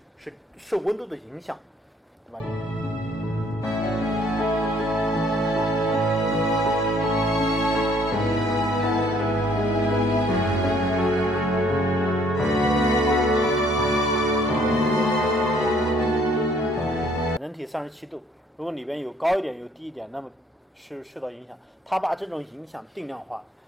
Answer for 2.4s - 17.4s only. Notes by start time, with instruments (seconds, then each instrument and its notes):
Already playing: double bass section A1, cello section A2, grand piano E3 C#4 E4 A4, french horn section A3 C#4, violin section C#4
2.42 grand piano E4 A4, viola section E5
2.48 timpani A2
2.55 timpani A2
2.63 timpani A2
2.71 timpani A2
2.80 timpani A2, grand piano C#4
2.88 timpani A2
2.96 timpani A2
3.05 timpani A2
3.12 timpani A2
3.21 timpani A2, grand piano E4 A4
3.29 timpani A2
3.37 timpani A2
3.44 timpani A2
3.52 timpani A2
3.62 double bass section A1, cello section A2, grand piano A2, french horn section A3 C#4, bassoon C#4, violin section E4 E5, clarinet E4, flute section C#5, oboe E5
3.81 violin section F#4 F#5, flute section D5
4.00 grand piano C#4, viola section C#4 E4, violin section G#4 G#5, flute section E5
4.20 violin section A4 A5, flute section F#5
4.39 grand piano E4 A4, violin section G#4 G#5, flute section E5
4.77 double bass section A1, cello section A2, french horn section A3 C#4, grand piano E4 A4, violin section A4 A5, flute section E5
5.15 grand piano E3, viola section C#4 E4
5.56 grand piano E4 A4
5.90 double bass section A1, cello section A2, grand piano C#4, violin section B4 B5
5.94 flute section G#5
6.31 grand piano E3, viola section C#4 E4
6.66 grand piano E4 A4
7.00 double bass section A1, cello section A2, french horn section A3 C#4, grand piano E4 A4, violin section C#5 C#6, flute section A5
7.39 viola section C#4 E4, grand piano C#4
7.75 grand piano E4 A4
8.05 violin section C#6
8.11 double bass section G#1, grand piano G#2, cello section G#2, viola section B3 E4, french horn section B3 E4, bassoon B3, clarinet E4, violin section B4 B5, oboe E5, flute section G#5
8.48 viola section B3 E4, grand piano B3
8.82 grand piano E4 B4, violin section A4 A5, flute section F#5
9.18 double bass section G#1, cello section G#2, french horn section B3 E4, grand piano E4 B4, violin section G#4 G#5, flute section E5
9.55 grand piano G#3, viola section B3 E4
9.91 grand piano E4 B4
10.27 double bass section F#1, grand piano F#2, cello section F#2, bassoon A3, viola section A3 F#4, french horn section A3 F#4, clarinet F#4, oboe C#5
10.63 viola section A3 F#4, grand piano C#4
10.98 grand piano F#4 A4
11.33 double bass section F#1, cello section F#2, grand piano F#4 A4
11.68 grand piano C#3, viola section A3 F#4
12.07 grand piano F#4 A4
12.38 grand piano D2, double bass section D2, cello section D2, french horn section A3 F#4, viola section A3 F#4, violin section B4 B5, oboe D5, flute section F#5
12.75 viola section A3 F#4, grand piano B3
13.10 grand piano F#4 A4
13.42 cello section D2, double bass section D2, french horn section A3 F#4, grand piano F#4 A4, violin section D5 D6, flute section B5
13.78 grand piano A2, viola section A3 F#4
14.15 grand piano F#4 A4
14.48 double bass section D#2, cello section D#2, grand piano D#2, bassoon A3, viola section A3 F#4, french horn section A3 F#4, clarinet F#4, violin section C5 C6, oboe D#5, flute section A5
14.86 grand piano A3, viola section A3 F#4
15.22 grand piano F#4 A4
15.57 double bass section D#2, cello section D#2, grand piano F#4 A4, violin section B4 B5, flute section G#5
15.96 grand piano D#3, viola section A3 F#4, violin section A4 A5, flute section F#5
16.36 grand piano F#4 A4, violin section F#4 F#5, flute section D#5
16.56 violin section G#4 G#5, flute section E5
16.74 double bass section E1, cello section E2, grand piano E2, viola section B3 E4, clarinet E4, oboe E5, flute section F#5, violin section A5
16.78 bassoon B3, french horn section B3 E4, violin section A4
17.17 grand piano B3, viola section B3 E4